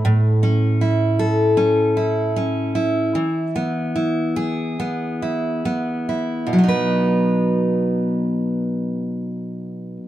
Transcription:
X:1
M:4/4
L:1/8
Q:"Swing 16ths" 1/4=71
K:Bmix
V:1 name="Steel-string acoustic guitar"
A,, C E A C E C E | E, B, E G B, E B, E | [B,,F,B,DB]8 |]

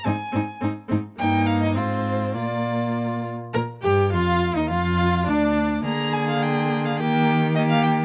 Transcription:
X:1
M:2/4
L:1/16
Q:1/4=105
K:Eb
V:1 name="Violin"
a4 z4 | g2 f e c4 | d6 z2 | b2 g2 f3 e |
f4 d4 | b2 a f g3 f | g4 e f g2 |]
V:2 name="Violin"
E2 E2 E2 E2 | E4 F4 | F6 z2 | B2 G2 F3 E |
F4 D4 | A8 | G4 G4 |]
V:3 name="Viola"
C2 C2 C2 C2 | B,4 C4 | B,6 z2 | B2 G2 F3 E |
F4 D4 | B,8 | B,4 B,4 |]
V:4 name="Cello" clef=bass
A,,2 A,,2 A,,2 A,,2 | G,,4 A,,4 | B,,6 z2 | B,,2 G,,2 F,,3 E,, |
F,,4 D,,4 | D,8 | E,8 |]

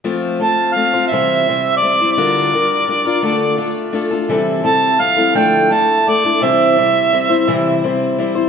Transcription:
X:1
M:6/8
L:1/16
Q:3/8=56
K:F
V:1 name="Harmonica"
z2 a2 f2 e4 d2 | d8- d2 z2 | z2 a2 f2 g2 a2 d2 | e8 z4 |]
V:2 name="Steel-string acoustic guitar"
[F,A,CFc]2 [A,CFc]2 [A,CFc] [CFc] [C,E,G,CEc]2 [G,CEc]2 [G,CEc] [G,CEc] | [D,G,DFB]2 [G,DFB]2 [G,DFB] [DFB] [D,A,DFA]2 [A,DFA]2 [A,DFA] [DFA] | [C,E,G,CEA]2 [G,CEA]2 [G,CEA] [G,CEA] [D,F,A,DEA]2 [A,DEA]2 [A,DEA] [A,DEA] | [C,E,G,CEc]2 [G,CEc]2 [G,CEc] [G,CEc] [C,E,G,CEc]2 [G,CEc]2 [G,CEc] [G,CEc] |]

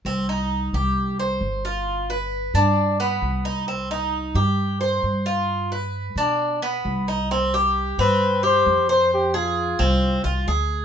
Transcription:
X:1
M:4/4
L:1/8
Q:1/4=132
K:Cm
V:1 name="Muted trumpet"
z8 | z8 | z8 | z8 |
[K:Fdor] z3 =B2 c2 c | G F4 z3 |]
V:2 name="Cuban tres"
C E2 G2 c2 F- | F =B2 D2 =B,2 E | C E2 G2 c2 F- | F =B2 D2 =B,2 E |
[K:Fdor] C G2 C2 G2 c- | c A2 C2 F A2 |]
V:3 name="Upright bass" clef=bass
C,,3 C,,3 G,,,2- | G,,,3 G,,3 C,,2- | C,,3 G,,3 G,,2- | G,,3 =B,,3 C,,2- |
[K:Fdor] C,,3 G,,3 F,,2- | F,,3 C,,2 C,, D,,2 |]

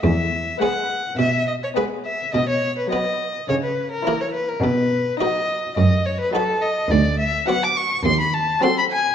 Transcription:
X:1
M:4/4
L:1/16
Q:1/4=105
K:Bmix
V:1 name="Violin"
e4 f4 e2 d c B2 e2 | d c2 B d4 c B2 ^A2 c B A | B4 d4 d2 c B A2 d2 | [K:Bdor] d2 e2 f d' c'2 ^b =b a2 ^b =b g2 |]
V:2 name="Violin section"
z4 B4 z4 B4 | z4 B4 z4 ^A4 | z4 F4 z4 F4 | [K:Bdor] z4 F4 z4 F4 |]
V:3 name="Harpsichord"
E,,4 [G,B,B]4 B,,4 [G,B,B]4 | B,,4 [B,B]4 C,4 [^A,E^A]4 | B,,4 [DFB]4 F,,4 [DFB]4 | [K:Bdor] D,,4 [DFB]4 ^D,,4 [^B,FA]4 |]
V:4 name="Violin section"
z4 B,4 z4 B,4 | z4 B,4 z4 E4 | z4 D4 z4 D4 | [K:Bdor] z4 B,4 z4 ^B,4 |]
V:5 name="Viola section" clef=bass
z4 G,4 z4 G,4 | z4 F,4 z4 E,4 | z4 F,4 z4 F,4 | [K:Bdor] z4 F,4 z4 F,4 |]
V:6 name="Cello section" clef=bass
E,,4 z4 B,,4 z4 | B,,4 z4 C,4 z4 | B,,4 z4 F,,4 z4 | [K:Bdor] D,,4 z4 ^D,,4 z4 |]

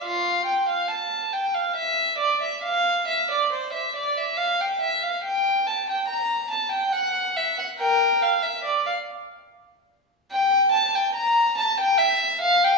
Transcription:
X:1
M:3/4
L:1/16
Q:1/4=70
K:F
V:1 name="Violin"
[Ff]2 g f a2 g f e2 d e | f2 e d c e d e f g e f | g2 a g b2 a g _g2 e g | [Bg]2 f e d f z6 |
[K:Gdor] g2 a g b2 a g e2 f g |]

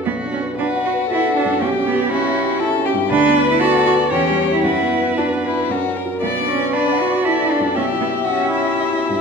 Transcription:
X:1
M:3/4
L:1/16
Q:1/4=117
K:Bm
V:1 name="Viola"
F4 B4 A4 | G4 F4 E2 G2 | B4 d4 c4 | B8 ^A2 z2 |
d4 d8 | e4 e8 |]
V:2 name="Violin"
z4 F8 | G4 E4 A2 G2 | B4 A4 G4 | F4 D2 E2 F2 ^A2 |
d4 B4 A4 | G4 F2 E6 |]
V:3 name="Grand piano"
(3B,,,2 D2 B2 (3d2 f2 B2 (3F2 D2 F,,2 | (3B,,,2 C2 G2 (3c2 e2 G2 (3E2 C2 G,,2 | (3D,,2 B,2 B2 (3F2 f2 B2 (3E,,2 G,2 [Gc]2 | (3F,,2 B,2 B2 (3F2 f2 B2 (3F,,2 C2 [F^A]2 |
(3B,,,2 D2 B2 (3d2 f2 B2 (3F2 D2 F,,2 | (3B,,,2 E2 e2 (3G2 g2 e2 (3G2 E2 G,,2 |]
V:4 name="Cello"
B,2 C2 D2 F2 E2 D2 | C2 B,2 C6 z2 | D3 E F2 F2 C3 E | E4 D4 z4 |
B,2 C2 D2 F2 E2 D2 | C2 B,2 C6 z2 |]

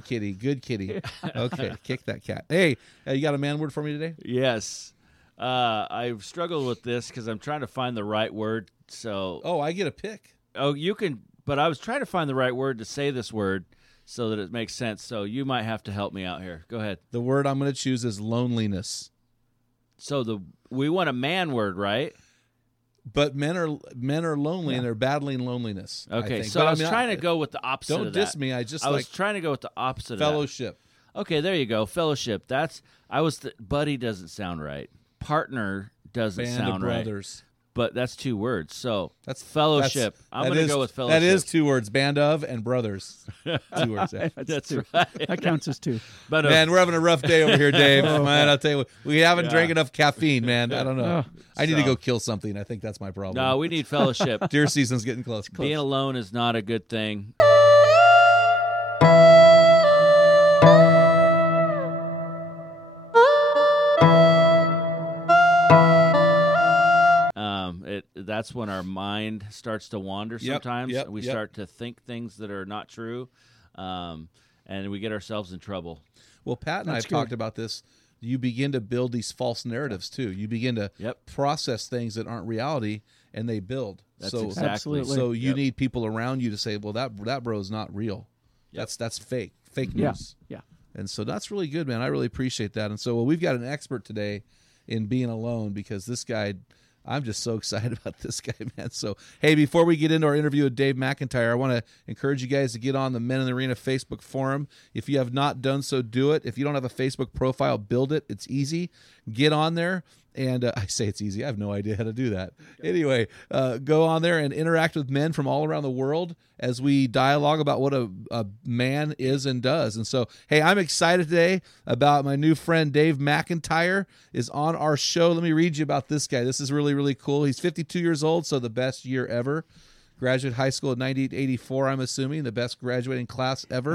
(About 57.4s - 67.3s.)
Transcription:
X:1
M:4/4
L:1/8
Q:1/4=73
K:none
V:1 name="Soprano saxophone"
d f2 z e2 d2 | e3 z3 d d | e2 z f e d f2 |]
V:2 name="Koto" clef=bass
A,,2 z2 E,4 | E,6 z2 | E,4 E,4 |]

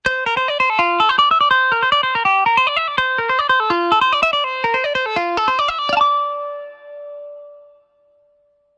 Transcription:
X:1
M:7/8
L:1/16
Q:1/4=144
K:Dm
V:1 name="Clean electric guitar"
c2 B c d c A F2 A c d e d | c2 B c d c B G2 B c d e d | c2 B c d c A F2 A c d e d | c2 B c d c A F2 A c d e d |
[dfad']12- [dfad']2- | [dfad']12- [dfad']2 |]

